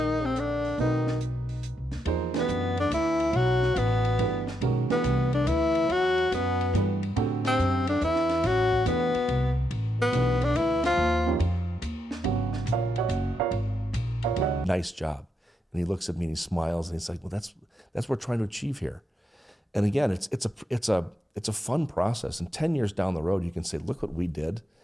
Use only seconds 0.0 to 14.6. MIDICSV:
0, 0, Header, 1, 7, 480
1, 0, Start_track
1, 0, Key_signature, 1, "minor"
1, 0, Tempo, 424628
1, 879, Time_signature, 3, 2, 24, 8
1, 16552, End_track
2, 0, Start_track
2, 0, Title_t, "Upright piano"
2, 0, Program_c, 0, 0
2, 0, Note_on_c, 0, 51, 52
2, 0, Note_on_c, 0, 56, 54
2, 0, Note_on_c, 0, 67, 52
2, 0, Note_on_c, 0, 70, 68
2, 0, Note_on_c, 0, 74, 51
2, 787, Note_off_c, 0, 56, 0
2, 788, Note_off_c, 0, 51, 0
2, 791, Note_off_c, 0, 74, 0
2, 794, Note_off_c, 0, 67, 0
2, 794, Note_off_c, 0, 70, 0
2, 886, Note_on_c, 0, 57, 58
2, 893, Note_on_c, 0, 60, 51
2, 896, Note_on_c, 0, 63, 49
2, 897, Note_on_c, 0, 66, 47
2, 903, Note_on_c, 0, 71, 67
2, 2236, Note_off_c, 0, 57, 0
2, 2240, Note_off_c, 0, 60, 0
2, 2242, Note_off_c, 0, 63, 0
2, 2242, Note_off_c, 0, 66, 0
2, 2245, Note_off_c, 0, 71, 0
2, 2331, Note_on_c, 0, 53, 60
2, 2334, Note_on_c, 0, 58, 58
2, 2337, Note_on_c, 0, 68, 58
2, 2339, Note_on_c, 0, 63, 59
2, 2347, Note_on_c, 0, 72, 77
2, 2621, Note_off_c, 0, 53, 0
2, 2622, Note_off_c, 0, 58, 0
2, 2624, Note_off_c, 0, 68, 0
2, 2625, Note_off_c, 0, 63, 0
2, 2629, Note_off_c, 0, 72, 0
2, 2650, Note_on_c, 0, 52, 64
2, 2656, Note_on_c, 0, 57, 56
2, 2662, Note_on_c, 0, 62, 55
2, 2664, Note_on_c, 0, 67, 55
2, 2668, Note_on_c, 0, 71, 75
2, 3679, Note_off_c, 0, 52, 0
2, 3682, Note_off_c, 0, 57, 0
2, 3684, Note_off_c, 0, 62, 0
2, 3685, Note_off_c, 0, 67, 0
2, 3687, Note_off_c, 0, 71, 0
2, 4735, Note_on_c, 0, 52, 60
2, 4742, Note_on_c, 0, 57, 54
2, 4746, Note_on_c, 0, 67, 53
2, 4749, Note_on_c, 0, 62, 53
2, 4751, Note_on_c, 0, 71, 66
2, 5026, Note_off_c, 0, 52, 0
2, 5029, Note_off_c, 0, 57, 0
2, 5031, Note_off_c, 0, 67, 0
2, 5033, Note_off_c, 0, 62, 0
2, 5033, Note_off_c, 0, 71, 0
2, 5222, Note_on_c, 0, 51, 66
2, 5224, Note_on_c, 0, 56, 61
2, 5227, Note_on_c, 0, 61, 54
2, 5231, Note_on_c, 0, 70, 68
2, 5237, Note_on_c, 0, 66, 58
2, 5509, Note_off_c, 0, 51, 0
2, 5510, Note_off_c, 0, 56, 0
2, 5512, Note_off_c, 0, 61, 0
2, 5514, Note_off_c, 0, 70, 0
2, 5517, Note_off_c, 0, 66, 0
2, 5538, Note_on_c, 0, 52, 64
2, 5540, Note_on_c, 0, 57, 57
2, 5545, Note_on_c, 0, 62, 51
2, 5547, Note_on_c, 0, 67, 57
2, 5547, Note_on_c, 0, 71, 69
2, 6562, Note_off_c, 0, 52, 0
2, 6563, Note_off_c, 0, 57, 0
2, 6566, Note_off_c, 0, 62, 0
2, 6567, Note_off_c, 0, 67, 0
2, 6567, Note_off_c, 0, 71, 0
2, 7615, Note_on_c, 0, 52, 57
2, 7619, Note_on_c, 0, 57, 54
2, 7622, Note_on_c, 0, 62, 46
2, 7626, Note_on_c, 0, 67, 54
2, 7637, Note_on_c, 0, 71, 66
2, 7905, Note_off_c, 0, 52, 0
2, 7907, Note_off_c, 0, 57, 0
2, 7909, Note_off_c, 0, 62, 0
2, 7911, Note_off_c, 0, 67, 0
2, 7916, Note_off_c, 0, 71, 0
2, 8095, Note_on_c, 0, 67, 61
2, 8097, Note_on_c, 0, 50, 68
2, 8104, Note_on_c, 0, 60, 69
2, 8107, Note_on_c, 0, 66, 60
2, 8110, Note_on_c, 0, 69, 73
2, 9438, Note_off_c, 0, 67, 0
2, 9439, Note_off_c, 0, 50, 0
2, 9442, Note_off_c, 0, 60, 0
2, 9444, Note_off_c, 0, 66, 0
2, 9445, Note_off_c, 0, 69, 0
2, 10008, Note_on_c, 0, 52, 56
2, 10014, Note_on_c, 0, 62, 49
2, 10018, Note_on_c, 0, 57, 55
2, 10026, Note_on_c, 0, 67, 53
2, 10026, Note_on_c, 0, 71, 70
2, 10299, Note_off_c, 0, 52, 0
2, 10302, Note_off_c, 0, 62, 0
2, 10304, Note_off_c, 0, 57, 0
2, 10307, Note_off_c, 0, 67, 0
2, 10308, Note_off_c, 0, 71, 0
2, 11449, Note_on_c, 0, 52, 59
2, 11455, Note_on_c, 0, 57, 47
2, 11460, Note_on_c, 0, 62, 54
2, 11461, Note_on_c, 0, 67, 50
2, 11467, Note_on_c, 0, 71, 63
2, 11737, Note_off_c, 0, 52, 0
2, 11740, Note_off_c, 0, 57, 0
2, 11742, Note_off_c, 0, 62, 0
2, 11743, Note_off_c, 0, 67, 0
2, 11746, Note_off_c, 0, 71, 0
2, 12731, Note_on_c, 0, 53, 72
2, 12732, Note_on_c, 0, 58, 63
2, 12737, Note_on_c, 0, 61, 69
2, 12743, Note_on_c, 0, 63, 59
2, 12748, Note_on_c, 0, 67, 74
2, 12870, Note_off_c, 0, 53, 0
2, 12871, Note_off_c, 0, 58, 0
2, 12874, Note_off_c, 0, 61, 0
2, 12877, Note_off_c, 0, 63, 0
2, 12879, Note_off_c, 0, 67, 0
2, 13835, Note_on_c, 0, 49, 62
2, 13840, Note_on_c, 0, 54, 54
2, 13848, Note_on_c, 0, 59, 57
2, 13851, Note_on_c, 0, 66, 71
2, 14382, Note_on_c, 0, 73, 54
2, 14382, Note_on_c, 0, 77, 76
2, 14384, Note_on_c, 0, 65, 61
2, 14389, Note_on_c, 0, 70, 59
2, 14657, Note_off_c, 0, 73, 0
2, 14659, Note_off_c, 0, 66, 0
2, 14663, Note_off_c, 0, 77, 0
2, 14664, Note_off_c, 0, 65, 0
2, 14666, Note_off_c, 0, 70, 0
2, 14671, Note_on_c, 0, 78, 86
2, 14674, Note_on_c, 0, 73, 72
2, 14675, Note_on_c, 0, 75, 60
2, 14676, Note_on_c, 0, 66, 63
2, 15102, Note_off_c, 0, 78, 0
2, 15103, Note_off_c, 0, 73, 0
2, 15104, Note_off_c, 0, 75, 0
2, 15105, Note_off_c, 0, 66, 0
2, 15143, Note_on_c, 0, 77, 88
2, 15144, Note_on_c, 0, 73, 71
2, 15151, Note_on_c, 0, 65, 66
2, 15152, Note_on_c, 0, 70, 70
2, 15179, Note_off_c, 0, 49, 0
2, 15182, Note_off_c, 0, 54, 0
2, 15186, Note_off_c, 0, 59, 0
2, 15285, Note_off_c, 0, 77, 0
2, 15286, Note_off_c, 0, 73, 0
2, 15289, Note_off_c, 0, 65, 0
2, 15289, Note_off_c, 0, 70, 0
2, 16098, Note_on_c, 0, 77, 70
2, 16106, Note_on_c, 0, 70, 61
2, 16108, Note_on_c, 0, 65, 62
2, 16108, Note_on_c, 0, 73, 65
2, 16241, Note_off_c, 0, 77, 0
2, 16241, Note_on_c, 0, 51, 54
2, 16245, Note_off_c, 0, 70, 0
2, 16246, Note_off_c, 0, 65, 0
2, 16246, Note_off_c, 0, 73, 0
2, 16247, Note_on_c, 0, 56, 48
2, 16247, Note_on_c, 0, 61, 54
2, 16254, Note_on_c, 0, 66, 54
2, 16278, Note_off_c, 0, 66, 0
2, 16290, Note_on_c, 0, 78, 83
2, 16295, Note_on_c, 0, 66, 62
2, 16296, Note_on_c, 0, 73, 68
2, 16297, Note_on_c, 0, 75, 69
2, 16526, Note_off_c, 0, 51, 0
2, 16529, Note_off_c, 0, 56, 0
2, 16529, Note_off_c, 0, 61, 0
2, 16552, Note_off_c, 0, 66, 0
2, 16552, Note_off_c, 0, 73, 0
2, 16552, Note_off_c, 0, 75, 0
2, 16552, Note_off_c, 0, 78, 0
2, 16552, End_track
3, 0, Start_track
3, 0, Title_t, "Tenor saxophone"
3, 0, Program_c, 1, 66
3, 0, Note_on_c, 1, 63, 102
3, 284, Note_on_c, 1, 60, 78
3, 301, Note_off_c, 1, 63, 0
3, 445, Note_on_c, 1, 62, 74
3, 462, Note_off_c, 1, 60, 0
3, 901, Note_off_c, 1, 62, 0
3, 908, Note_on_c, 1, 63, 77
3, 1344, Note_off_c, 1, 63, 0
3, 2702, Note_on_c, 1, 59, 76
3, 3127, Note_off_c, 1, 59, 0
3, 3165, Note_on_c, 1, 62, 80
3, 3299, Note_off_c, 1, 62, 0
3, 3322, Note_on_c, 1, 64, 90
3, 3799, Note_on_c, 1, 66, 103
3, 3816, Note_off_c, 1, 64, 0
3, 4274, Note_on_c, 1, 59, 82
3, 4291, Note_off_c, 1, 66, 0
3, 5068, Note_off_c, 1, 59, 0
3, 5558, Note_on_c, 1, 59, 82
3, 5996, Note_off_c, 1, 59, 0
3, 6042, Note_on_c, 1, 62, 78
3, 6196, Note_on_c, 1, 64, 91
3, 6212, Note_off_c, 1, 62, 0
3, 6691, Note_on_c, 1, 66, 104
3, 6708, Note_off_c, 1, 64, 0
3, 7154, Note_off_c, 1, 66, 0
3, 7174, Note_on_c, 1, 59, 80
3, 7911, Note_off_c, 1, 59, 0
3, 8446, Note_on_c, 1, 60, 88
3, 8878, Note_off_c, 1, 60, 0
3, 8919, Note_on_c, 1, 62, 83
3, 9056, Note_off_c, 1, 62, 0
3, 9090, Note_on_c, 1, 64, 95
3, 9569, Note_on_c, 1, 66, 98
3, 9585, Note_off_c, 1, 64, 0
3, 10030, Note_off_c, 1, 66, 0
3, 10038, Note_on_c, 1, 59, 85
3, 10779, Note_off_c, 1, 59, 0
3, 11319, Note_on_c, 1, 59, 84
3, 11803, Note_on_c, 1, 62, 90
3, 11820, Note_off_c, 1, 59, 0
3, 11947, Note_on_c, 1, 64, 88
3, 11964, Note_off_c, 1, 62, 0
3, 12257, Note_off_c, 1, 64, 0
3, 12274, Note_on_c, 1, 65, 93
3, 12854, Note_off_c, 1, 65, 0
3, 16552, End_track
4, 0, Start_track
4, 0, Title_t, "Trombone"
4, 0, Program_c, 2, 57
4, 0, Note_on_c, 2, 51, 86
4, 251, Note_on_c, 2, 48, 70
4, 268, Note_off_c, 2, 51, 0
4, 410, Note_on_c, 2, 50, 64
4, 427, Note_off_c, 2, 48, 0
4, 887, Note_off_c, 2, 50, 0
4, 896, Note_on_c, 2, 51, 76
4, 1338, Note_off_c, 2, 51, 0
4, 2678, Note_on_c, 2, 47, 70
4, 3114, Note_off_c, 2, 47, 0
4, 3153, Note_on_c, 2, 50, 71
4, 3293, Note_off_c, 2, 50, 0
4, 3304, Note_on_c, 2, 52, 78
4, 3770, Note_on_c, 2, 54, 96
4, 3787, Note_off_c, 2, 52, 0
4, 4244, Note_on_c, 2, 47, 77
4, 4261, Note_off_c, 2, 54, 0
4, 5053, Note_off_c, 2, 47, 0
4, 5545, Note_on_c, 2, 47, 72
4, 5989, Note_off_c, 2, 47, 0
4, 6012, Note_on_c, 2, 50, 73
4, 6178, Note_on_c, 2, 52, 71
4, 6195, Note_off_c, 2, 50, 0
4, 6661, Note_on_c, 2, 54, 85
4, 6678, Note_off_c, 2, 52, 0
4, 7135, Note_off_c, 2, 54, 0
4, 7141, Note_on_c, 2, 47, 81
4, 7895, Note_off_c, 2, 47, 0
4, 8427, Note_on_c, 2, 48, 76
4, 8868, Note_off_c, 2, 48, 0
4, 8906, Note_on_c, 2, 50, 67
4, 9049, Note_off_c, 2, 50, 0
4, 9068, Note_on_c, 2, 52, 79
4, 9558, Note_on_c, 2, 54, 103
4, 9575, Note_off_c, 2, 52, 0
4, 10005, Note_off_c, 2, 54, 0
4, 10012, Note_on_c, 2, 47, 70
4, 10766, Note_off_c, 2, 47, 0
4, 11300, Note_on_c, 2, 47, 65
4, 11782, Note_on_c, 2, 50, 77
4, 11799, Note_off_c, 2, 47, 0
4, 11937, Note_on_c, 2, 52, 67
4, 11954, Note_off_c, 2, 50, 0
4, 12252, Note_off_c, 2, 52, 0
4, 12262, Note_on_c, 2, 53, 92
4, 12847, Note_off_c, 2, 53, 0
4, 16552, End_track
5, 0, Start_track
5, 0, Title_t, "Upright bass"
5, 0, Program_c, 3, 32
5, 0, Note_on_c, 3, 34, 75
5, 838, Note_off_c, 3, 34, 0
5, 881, Note_on_c, 3, 35, 72
5, 1963, Note_off_c, 3, 35, 0
5, 2005, Note_on_c, 3, 36, 49
5, 2156, Note_off_c, 3, 36, 0
5, 2163, Note_on_c, 3, 39, 59
5, 2315, Note_off_c, 3, 39, 0
5, 2322, Note_on_c, 3, 40, 80
5, 2793, Note_off_c, 3, 40, 0
5, 2802, Note_on_c, 3, 42, 91
5, 3274, Note_off_c, 3, 42, 0
5, 3283, Note_on_c, 3, 38, 80
5, 3755, Note_off_c, 3, 38, 0
5, 3764, Note_on_c, 3, 35, 86
5, 4236, Note_off_c, 3, 35, 0
5, 4247, Note_on_c, 3, 33, 89
5, 4718, Note_off_c, 3, 33, 0
5, 4740, Note_on_c, 3, 31, 81
5, 5205, Note_off_c, 3, 31, 0
5, 5213, Note_on_c, 3, 35, 86
5, 5514, Note_off_c, 3, 35, 0
5, 5694, Note_on_c, 3, 36, 83
5, 6162, Note_off_c, 3, 36, 0
5, 6176, Note_on_c, 3, 38, 95
5, 6643, Note_off_c, 3, 38, 0
5, 6654, Note_on_c, 3, 40, 78
5, 7121, Note_off_c, 3, 40, 0
5, 7136, Note_on_c, 3, 42, 88
5, 7602, Note_off_c, 3, 42, 0
5, 7613, Note_on_c, 3, 43, 95
5, 8080, Note_off_c, 3, 43, 0
5, 8095, Note_on_c, 3, 45, 82
5, 8561, Note_off_c, 3, 45, 0
5, 8578, Note_on_c, 3, 42, 85
5, 9041, Note_off_c, 3, 42, 0
5, 9056, Note_on_c, 3, 40, 91
5, 9520, Note_off_c, 3, 40, 0
5, 9533, Note_on_c, 3, 33, 86
5, 9998, Note_off_c, 3, 33, 0
5, 10014, Note_on_c, 3, 40, 87
5, 10311, Note_off_c, 3, 40, 0
5, 10495, Note_on_c, 3, 36, 84
5, 10957, Note_off_c, 3, 36, 0
5, 10971, Note_on_c, 3, 33, 83
5, 11435, Note_off_c, 3, 33, 0
5, 11445, Note_on_c, 3, 35, 91
5, 11911, Note_off_c, 3, 35, 0
5, 11927, Note_on_c, 3, 38, 84
5, 12391, Note_off_c, 3, 38, 0
5, 12406, Note_on_c, 3, 39, 92
5, 12870, Note_off_c, 3, 39, 0
5, 12881, Note_on_c, 3, 41, 91
5, 13347, Note_off_c, 3, 41, 0
5, 13359, Note_on_c, 3, 39, 84
5, 13825, Note_off_c, 3, 39, 0
5, 13837, Note_on_c, 3, 32, 82
5, 14300, Note_off_c, 3, 32, 0
5, 14307, Note_on_c, 3, 34, 85
5, 14778, Note_off_c, 3, 34, 0
5, 14792, Note_on_c, 3, 30, 87
5, 15093, Note_off_c, 3, 30, 0
5, 15271, Note_on_c, 3, 32, 80
5, 15738, Note_off_c, 3, 32, 0
5, 15751, Note_on_c, 3, 34, 86
5, 16217, Note_off_c, 3, 34, 0
5, 16236, Note_on_c, 3, 37, 86
5, 16552, Note_off_c, 3, 37, 0
5, 16552, End_track
6, 0, Start_track
6, 0, Title_t, "Muted upright bass strokes"
6, 5539, Note_on_c, 9, 29, 37
6, 5652, Note_off_c, 9, 29, 0
6, 10338, Note_on_c, 9, 29, 44
6, 10451, Note_off_c, 9, 29, 0
6, 15118, Note_on_c, 9, 29, 39
6, 15231, Note_off_c, 9, 29, 0
6, 16552, End_track
7, 0, Start_track
7, 0, Title_t, "Drums"
7, 408, Note_on_c, 9, 42, 44
7, 521, Note_off_c, 9, 42, 0
7, 732, Note_on_c, 9, 46, 32
7, 845, Note_off_c, 9, 46, 0
7, 885, Note_on_c, 9, 46, 37
7, 998, Note_off_c, 9, 46, 0
7, 1211, Note_on_c, 9, 38, 48
7, 1324, Note_off_c, 9, 38, 0
7, 1365, Note_on_c, 9, 42, 50
7, 1478, Note_off_c, 9, 42, 0
7, 1684, Note_on_c, 9, 46, 34
7, 1797, Note_off_c, 9, 46, 0
7, 1845, Note_on_c, 9, 42, 49
7, 1958, Note_off_c, 9, 42, 0
7, 2165, Note_on_c, 9, 46, 32
7, 2166, Note_on_c, 9, 38, 33
7, 2278, Note_off_c, 9, 46, 0
7, 2279, Note_off_c, 9, 38, 0
7, 2323, Note_on_c, 9, 51, 63
7, 2436, Note_off_c, 9, 51, 0
7, 2647, Note_on_c, 9, 51, 58
7, 2648, Note_on_c, 9, 38, 77
7, 2760, Note_off_c, 9, 51, 0
7, 2761, Note_off_c, 9, 38, 0
7, 2810, Note_on_c, 9, 44, 66
7, 2923, Note_off_c, 9, 44, 0
7, 3136, Note_on_c, 9, 51, 46
7, 3249, Note_off_c, 9, 51, 0
7, 3295, Note_on_c, 9, 44, 54
7, 3295, Note_on_c, 9, 51, 65
7, 3408, Note_off_c, 9, 44, 0
7, 3408, Note_off_c, 9, 51, 0
7, 3616, Note_on_c, 9, 51, 46
7, 3729, Note_off_c, 9, 51, 0
7, 3768, Note_on_c, 9, 51, 53
7, 3881, Note_off_c, 9, 51, 0
7, 4098, Note_on_c, 9, 38, 36
7, 4211, Note_off_c, 9, 38, 0
7, 4255, Note_on_c, 9, 44, 56
7, 4255, Note_on_c, 9, 51, 72
7, 4368, Note_off_c, 9, 44, 0
7, 4368, Note_off_c, 9, 51, 0
7, 4576, Note_on_c, 9, 51, 49
7, 4689, Note_off_c, 9, 51, 0
7, 4737, Note_on_c, 9, 51, 65
7, 4850, Note_off_c, 9, 51, 0
7, 5057, Note_on_c, 9, 38, 49
7, 5170, Note_off_c, 9, 38, 0
7, 5217, Note_on_c, 9, 51, 61
7, 5330, Note_off_c, 9, 51, 0
7, 5542, Note_on_c, 9, 51, 41
7, 5543, Note_on_c, 9, 38, 41
7, 5655, Note_off_c, 9, 51, 0
7, 5656, Note_off_c, 9, 38, 0
7, 5699, Note_on_c, 9, 44, 47
7, 5699, Note_on_c, 9, 51, 65
7, 5812, Note_off_c, 9, 44, 0
7, 5812, Note_off_c, 9, 51, 0
7, 6023, Note_on_c, 9, 51, 49
7, 6136, Note_off_c, 9, 51, 0
7, 6182, Note_on_c, 9, 44, 70
7, 6182, Note_on_c, 9, 51, 72
7, 6295, Note_off_c, 9, 44, 0
7, 6295, Note_off_c, 9, 51, 0
7, 6502, Note_on_c, 9, 51, 46
7, 6615, Note_off_c, 9, 51, 0
7, 6665, Note_on_c, 9, 51, 58
7, 6778, Note_off_c, 9, 51, 0
7, 6984, Note_on_c, 9, 51, 42
7, 7097, Note_off_c, 9, 51, 0
7, 7147, Note_on_c, 9, 44, 64
7, 7147, Note_on_c, 9, 51, 71
7, 7260, Note_off_c, 9, 44, 0
7, 7260, Note_off_c, 9, 51, 0
7, 7470, Note_on_c, 9, 51, 45
7, 7583, Note_off_c, 9, 51, 0
7, 7627, Note_on_c, 9, 44, 66
7, 7627, Note_on_c, 9, 51, 65
7, 7741, Note_off_c, 9, 44, 0
7, 7741, Note_off_c, 9, 51, 0
7, 7946, Note_on_c, 9, 51, 43
7, 8059, Note_off_c, 9, 51, 0
7, 8099, Note_on_c, 9, 51, 62
7, 8212, Note_off_c, 9, 51, 0
7, 8418, Note_on_c, 9, 51, 65
7, 8420, Note_on_c, 9, 38, 77
7, 8531, Note_off_c, 9, 51, 0
7, 8533, Note_off_c, 9, 38, 0
7, 8584, Note_on_c, 9, 44, 55
7, 8697, Note_off_c, 9, 44, 0
7, 8899, Note_on_c, 9, 51, 64
7, 9012, Note_off_c, 9, 51, 0
7, 9058, Note_on_c, 9, 44, 58
7, 9171, Note_off_c, 9, 44, 0
7, 9216, Note_on_c, 9, 38, 31
7, 9329, Note_off_c, 9, 38, 0
7, 9376, Note_on_c, 9, 51, 45
7, 9377, Note_on_c, 9, 38, 43
7, 9489, Note_off_c, 9, 51, 0
7, 9490, Note_off_c, 9, 38, 0
7, 9536, Note_on_c, 9, 51, 63
7, 9537, Note_on_c, 9, 38, 36
7, 9649, Note_off_c, 9, 51, 0
7, 9650, Note_off_c, 9, 38, 0
7, 9858, Note_on_c, 9, 36, 56
7, 9971, Note_off_c, 9, 36, 0
7, 10015, Note_on_c, 9, 44, 63
7, 10015, Note_on_c, 9, 51, 66
7, 10128, Note_off_c, 9, 44, 0
7, 10128, Note_off_c, 9, 51, 0
7, 10339, Note_on_c, 9, 51, 48
7, 10452, Note_off_c, 9, 51, 0
7, 10497, Note_on_c, 9, 51, 61
7, 10611, Note_off_c, 9, 51, 0
7, 10974, Note_on_c, 9, 51, 59
7, 11087, Note_off_c, 9, 51, 0
7, 11452, Note_on_c, 9, 44, 60
7, 11452, Note_on_c, 9, 51, 72
7, 11565, Note_off_c, 9, 44, 0
7, 11565, Note_off_c, 9, 51, 0
7, 11774, Note_on_c, 9, 51, 48
7, 11887, Note_off_c, 9, 51, 0
7, 11933, Note_on_c, 9, 44, 51
7, 11933, Note_on_c, 9, 51, 61
7, 12046, Note_off_c, 9, 44, 0
7, 12046, Note_off_c, 9, 51, 0
7, 12250, Note_on_c, 9, 51, 68
7, 12251, Note_on_c, 9, 38, 84
7, 12363, Note_off_c, 9, 51, 0
7, 12364, Note_off_c, 9, 38, 0
7, 12890, Note_on_c, 9, 51, 68
7, 13003, Note_off_c, 9, 51, 0
7, 13363, Note_on_c, 9, 44, 55
7, 13363, Note_on_c, 9, 51, 72
7, 13476, Note_off_c, 9, 44, 0
7, 13476, Note_off_c, 9, 51, 0
7, 13688, Note_on_c, 9, 38, 50
7, 13801, Note_off_c, 9, 38, 0
7, 13839, Note_on_c, 9, 51, 63
7, 13952, Note_off_c, 9, 51, 0
7, 14163, Note_on_c, 9, 38, 41
7, 14276, Note_off_c, 9, 38, 0
7, 14320, Note_on_c, 9, 44, 67
7, 14320, Note_on_c, 9, 51, 64
7, 14433, Note_off_c, 9, 44, 0
7, 14433, Note_off_c, 9, 51, 0
7, 14647, Note_on_c, 9, 51, 43
7, 14760, Note_off_c, 9, 51, 0
7, 14802, Note_on_c, 9, 44, 53
7, 14802, Note_on_c, 9, 51, 68
7, 14915, Note_off_c, 9, 44, 0
7, 14915, Note_off_c, 9, 51, 0
7, 15277, Note_on_c, 9, 51, 50
7, 15390, Note_off_c, 9, 51, 0
7, 15759, Note_on_c, 9, 44, 67
7, 15759, Note_on_c, 9, 51, 71
7, 15872, Note_off_c, 9, 44, 0
7, 15872, Note_off_c, 9, 51, 0
7, 16081, Note_on_c, 9, 51, 44
7, 16194, Note_off_c, 9, 51, 0
7, 16237, Note_on_c, 9, 51, 60
7, 16350, Note_off_c, 9, 51, 0
7, 16552, End_track
0, 0, End_of_file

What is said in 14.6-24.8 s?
Nice job." And he looks at me and he smiles and he's like, "Well, that's that's what we're trying to achieve here." And again, it's it's a it's a it's a fun process. And ten years down the road, you can say, "Look what we did,"